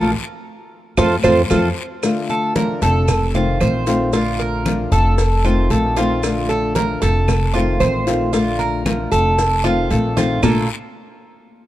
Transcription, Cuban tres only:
0.97 1.15 F4 loud
0.97 1.15 A4 loud
0.97 1.15 C5 medium
1.24 1.41 F4 medium
1.24 1.41 A4 medium
1.24 1.41 C5 loud
1.50 1.67 F4 loud
1.50 1.67 A4 medium
1.50 1.67 C5 medium
2.30 2.55 A4 medium
2.56 2.81 A#4 medium
2.83 3.33 A4 medium
3.35 3.60 F4 medium
3.61 4.12 C5 medium
4.13 4.39 F4 medium
4.39 4.90 A#4 medium
4.92 5.43 A4 medium
5.45 5.70 F4 medium
5.71 5.96 A4 medium
5.97 6.48 F4 medium
6.49 6.75 A4 medium
6.75 7.01 A#4 medium
7.02 7.53 A4 medium
7.54 7.80 F4 medium
7.80 8.31 C5 medium
8.33 8.59 F4 medium
8.59 9.10 A#4 medium
9.12 9.63 A4 medium
9.64 9.90 F4 loud
9.90 10.16 A4 medium
10.17 10.42 F4 medium
10.42 10.67 A#3 medium
10.42 10.67 F4 medium
10.42 10.68 A4 medium

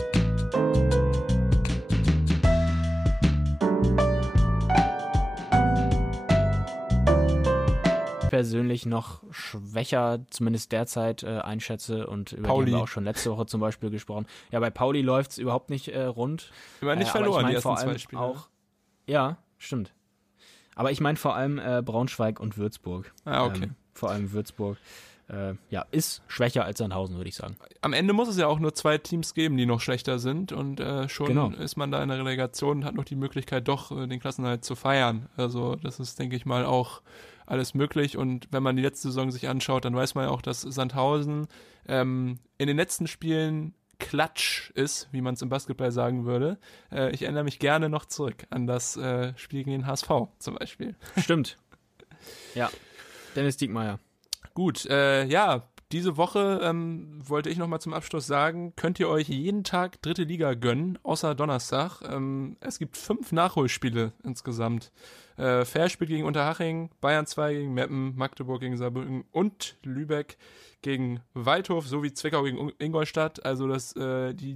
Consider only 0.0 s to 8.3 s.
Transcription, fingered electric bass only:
0.14 0.44 A1 loud
0.75 1.18 C2 medium
1.29 1.77 B1 medium
1.90 2.03 A1 medium
2.05 2.36 D#2 medium
2.44 3.05 E2 loud
3.22 3.52 D2 medium
3.82 4.25 B1 medium
4.36 4.84 A1 loud
5.53 6.13 A1 loud
6.30 6.60 G1 loud
6.91 7.07 B1 loud
7.07 7.45 D2 loud
7.45 7.75 C2 medium
8.23 8.29 F#1 medium

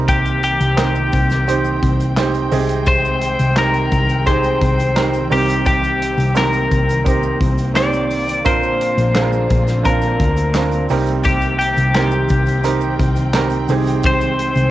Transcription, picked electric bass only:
0.00 0.56 C2 medium
0.61 1.09 C2 loud
1.13 1.78 C2 medium
1.82 2.48 C2 medium
2.52 3.35 C2 loud
3.40 3.88 C2 medium
3.92 4.58 C2 loud
4.61 5.27 C2 medium
5.31 6.15 C2 medium
6.18 6.67 C2 loud
6.71 7.37 C2 medium
7.41 8.46 C2 medium
8.46 8.94 A#1 loud
8.97 9.46 A#1 medium
9.51 10.16 A#1 medium
10.20 10.86 D2 medium
10.90 11.73 C2 medium
11.77 12.26 C2 loud
12.30 12.96 C2 loud
12.99 13.65 C2 medium
13.69 14.52 C2 loud
14.56 14.70 C2 medium

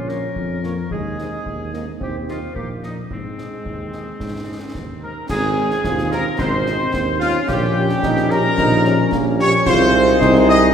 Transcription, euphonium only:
0.00 0.60 C#4 medium
0.64 0.76 A#3 medium
0.91 1.70 G#3 medium
1.74 1.86 A#3 medium
2.00 2.52 C4 medium
2.55 2.88 A#3 medium
3.10 4.98 G#3 medium
5.84 6.40 F4 medium
6.39 6.95 D#4 medium
6.94 7.23 C4 medium
7.21 8.02 C#4 medium
8.03 8.29 D#4 loud
8.31 8.43 C#4 loud
8.59 8.84 D#4 loud
8.85 8.98 C#4 medium
9.12 9.38 A#3 loud
9.39 9.52 G4 loud
9.67 10.23 F4 loud
10.21 10.73 D#4 loud

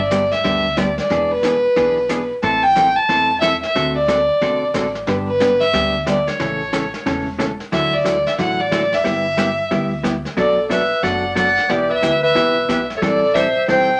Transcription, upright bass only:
0.00 0.31 G1 medium
0.45 0.98 D2 medium
1.10 1.63 E1 medium
1.76 2.29 B1 medium
2.43 2.96 A1 medium
3.09 3.62 E1 medium
3.75 4.28 D2 medium
4.41 4.69 B1 medium
4.74 5.02 A1 medium
5.07 5.60 G1 medium
5.73 6.26 D2 medium
6.40 6.93 A1 medium
7.06 7.59 E1 medium
7.72 8.25 D2 medium
8.38 8.91 A1 medium
9.05 9.58 G1 medium
9.71 10.24 D2 medium
10.37 10.90 B1 medium
11.03 11.56 F#1 medium
11.70 11.96 B1 medium
12.02 12.30 D2 medium
12.35 12.63 C2 medium
12.68 12.96 B1 medium
13.02 13.55 A1 medium
13.68 13.96 B1 medium

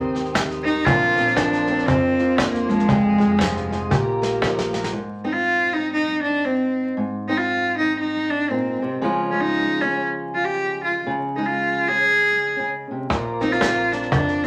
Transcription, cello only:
0.00 0.11 C4 medium
0.64 0.86 D#4 loud
0.85 1.38 F4 loud
1.36 1.88 D4 loud
1.86 2.39 C4 medium
2.38 2.70 A#3 medium
2.68 3.43 G#3 loud
3.41 3.72 F3 medium
5.25 5.34 D#4 medium
5.33 5.75 F4 medium
5.73 5.93 D#4 medium
5.94 6.23 D#4 medium
6.23 6.46 D4 medium
6.45 6.87 C4 medium
7.28 7.39 D#4 medium
7.37 7.78 F4 medium
7.78 7.98 D#4 medium
8.00 8.32 D#4 medium
8.30 8.51 D4 medium
8.49 8.91 C4 medium
9.31 9.42 C#4 medium
9.41 9.83 D#4 medium
9.81 10.03 C#4 medium
10.35 10.46 F4 medium
10.45 10.84 G4 medium
10.84 11.04 F4 medium
11.36 11.48 D#4 medium
11.46 11.90 F4 medium
11.88 12.60 G#4 loud
13.42 13.54 D#4 medium
13.52 13.93 F4 medium
13.92 14.12 D4 medium
14.13 14.45 D4 medium
14.44 14.47 C4 medium

